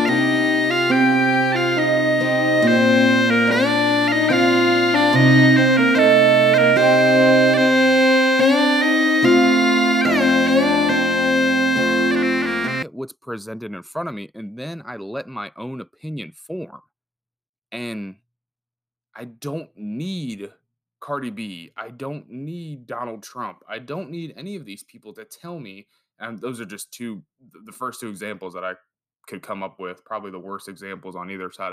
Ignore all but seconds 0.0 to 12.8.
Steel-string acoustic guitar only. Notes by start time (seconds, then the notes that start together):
Already playing: A#3 D4
0.07 C3 G4
0.90 C4
1.76 D#4
2.20 C4 D#4 G4
2.62 A#2
3.47 D4
4.30 C4 D4 F4
5.13 C3
5.95 D#4
6.76 C4 D#4 G4
8.39 C4
9.22 A3 C4 F4
10.05 F2
10.89 C4
11.76 A3 C4 F4
12.64 C3 G4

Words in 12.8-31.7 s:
at what's presented in front of me, and then I let my own opinion form. And I don't need Cardi B. I don't need Donald Trump. I don't need any of these people to tell me. And those are just two, the first two examples that I could come up with, probably the worst examples on either side